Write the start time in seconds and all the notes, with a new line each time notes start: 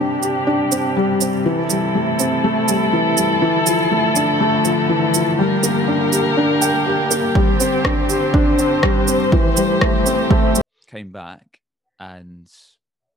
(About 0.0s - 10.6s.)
Already playing: C3 G3 C4 D4 G4
0.22 G4, shaker
0.47 D4
0.72 C4, shaker
0.96 G3
1.21 C4, shaker
1.46 E3 E4 A4
1.70 G3, shaker
1.95 A3
2.19 C4, shaker
2.44 A3
2.68 G3, shaker
2.93 E3
3.17 G3, shaker
3.42 D3 E3
3.66 F3, shaker
3.91 A3
4.16 D4, shaker
4.40 A3
4.65 F3, shaker
4.89 E3
5.14 F3, shaker
5.39 G3 A#3 G4 A#4
5.63 A#3, shaker
5.88 D4
6.12 G4, shaker
6.37 D4
6.62 G5, shaker
6.86 G4
7.11 A#3, shaker
7.35 D3 G3 C4 C5, kick
7.60 C4, shaker
7.85 D4, kick, cross-stick
8.09 G4, shaker
8.34 D4, kick
8.59 C4, shaker
8.83 G3, kick, cross-stick
9.08 C4, shaker
9.32 E3 A3 G4, kick
9.57 G3, shaker
9.81 A3, kick, cross-stick
10.06 C4, shaker
10.31 A3, kick
10.55 G3, shaker